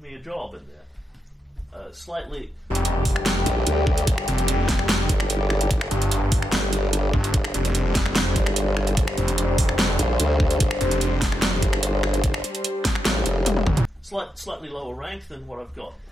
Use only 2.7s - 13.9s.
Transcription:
Already playing: F1 G3 D4 G4
2.75 closed hi-hat
2.85 closed hi-hat
3.05 kick, open hi-hat
3.16 finger snap
3.26 snare, closed hi-hat
3.46 A#1, closed hi-hat
3.66 D2, closed hi-hat
3.87 kick
3.98 closed hi-hat
4.07 G1, kick, closed hi-hat
4.18 finger snap
4.28 F1, closed hi-hat
4.38 closed hi-hat
4.48 closed hi-hat
4.69 kick, snare, open hi-hat
4.79 finger snap
4.89 snare, closed hi-hat
5.09 G1, kick, closed hi-hat
5.20 finger snap
5.30 closed hi-hat
5.50 finger snap
5.61 closed hi-hat
5.71 kick, closed hi-hat
5.81 finger snap
5.91 G1, closed hi-hat
6.02 closed hi-hat
6.11 closed hi-hat
6.32 kick, open hi-hat
6.42 finger snap
6.52 G1, snare, closed hi-hat
6.73 closed hi-hat
6.93 closed hi-hat
7.13 G1, kick
7.24 closed hi-hat
7.34 G1 C5, kick, closed hi-hat
7.44 finger snap
7.54 F1, closed hi-hat
7.65 closed hi-hat
7.75 closed hi-hat
7.95 kick, snare, open hi-hat
8.06 finger snap
8.15 snare, closed hi-hat
8.36 G1, kick, closed hi-hat
8.46 finger snap
8.56 closed hi-hat
8.77 finger snap
8.87 closed hi-hat
8.97 kick, closed hi-hat
9.08 finger snap
9.18 F1, closed hi-hat
9.28 closed hi-hat
9.38 closed hi-hat
9.58 kick, open hi-hat
9.69 finger snap
9.79 snare, closed hi-hat
9.99 A#1, closed hi-hat
10.20 D2, closed hi-hat
10.40 kick
10.51 closed hi-hat
10.60 G1, kick, closed hi-hat
10.71 finger snap
10.81 F1, closed hi-hat
10.91 closed hi-hat
11.01 closed hi-hat
11.22 kick, snare, open hi-hat
11.32 finger snap
11.42 snare, closed hi-hat
11.62 G1, kick, closed hi-hat
11.73 finger snap
11.83 closed hi-hat
12.03 finger snap
12.14 closed hi-hat
12.24 kick, closed hi-hat
12.34 finger snap
12.44 closed hi-hat
12.55 closed hi-hat
12.64 closed hi-hat
12.85 kick, snare, open hi-hat
12.95 finger snap
13.05 A1, snare, closed hi-hat
13.26 F1, closed hi-hat
13.46 closed hi-hat, high tom
13.57 high tom
13.67 F1, kick, mid tom
13.77 closed hi-hat, mid tom

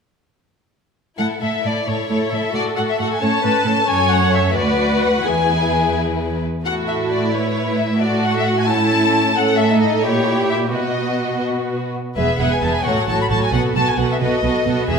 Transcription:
1.18 A2 E4 A4 F#5
1.41 A2 E4 A4 E5
1.64 A2 E4 A4 D5
1.87 A2 E4 A4 C#5
2.09 A2 E4 A4
2.32 A2 E4 A4 E5
2.53 A2 F#4 A4 D5
2.77 A2 F#4 A4 F#5
2.89 E5
2.99 A2 F#4 A4 F#5
3.13 G#5
3.21 A2 C#4 A4 C#5 A5
3.43 A2 C#4 A4 B4
3.66 A2 C#4 A4
3.88 F#2 C#4 A4 C#5 G#5
4.11 F#5
4.34 E5
4.50 E5
4.55 D2 F#4 B4 D5
5.02 F#5
5.25 E2 E4 G#4 B4 G#5
6.65 A2 E4 F#4 A4 F#5
6.88 E5
7.10 D5
7.33 E4 B4 C#5
7.79 E5
8.00 F#4 A4 D5
8.24 F#5
8.36 E5
8.46 F#5
8.59 G#5
8.68 C#4 E4 A4 A5
9.35 A2 C#4 A4 F#5
9.58 E5
9.70 D#4
9.81 D#5
10.03 A#2 E4 G4 C#5
10.50 E5
10.73 B2 B3 F#4 D#5
12.16 E1 E2 B3 G#4 B4 E5
12.39 E1 E2 B3 G#4 B4 E5 F#5
12.52 G#5
12.62 E1 E2 B3 G#4 B4 E5 A5
12.75 G#5
12.84 A1 A2 F#3 F#4 A4 C#5 F#5
13.07 A1 A2 F#3 F#4 A4 C#5 A5
13.21 B5
13.29 A1 A2 F#3 F#4 A4 C#5 A5
13.43 G#5
13.52 B1 B2 B3 F#4 A4 B4 F#5
13.75 B1 B2 B3 F#4 A4 B4 A5
13.89 G#5
13.97 B1 B2 B3 F#4 A4 B4 F#5
14.12 E5
14.20 B1 B2 B3 F#4 A4 B4 D#5
14.43 B1 B2 B3 F#4 A4 B4
14.65 B1 B2 B3 F#4 A4 B4
14.88 E1 E2 B3 G#4 B4 E5

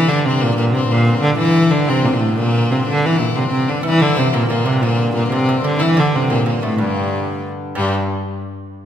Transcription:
Already playing: G2 D3 E4
0.08 D3 D4
0.25 C3 C4
0.41 A#2 A#3
0.56 A#2 A#3
0.73 C3 C4
0.89 A#2 A#3
1.07 C4
1.22 D3 D4
1.37 E3 E4
1.71 D3
1.87 C3 C4
2.04 A#2 A#3
2.08 C3
2.13 A#2
2.20 A2 A3
2.38 A#2 A#3
2.71 C3 C4
2.86 D3 D4
3.03 E3 E4
3.20 A#2
3.35 C3 C4
3.52 C3
3.68 D3 D4
3.82 G2 D3 E3 E4
4.00 D3
4.17 C3
4.33 A#2 A#3
4.48 A#2 A#3
4.65 C3
4.81 A#2 A#3
5.13 A#2 A#3
5.31 C3 C4
5.49 C3
5.64 D3
5.78 E3 E4
5.82 E3
5.96 D3 D4
6.14 C3 C4
6.29 A#2 A#3
6.46 A#2 A#3
6.63 A2 A3
6.78 G2 G3
7.75 G2 G3

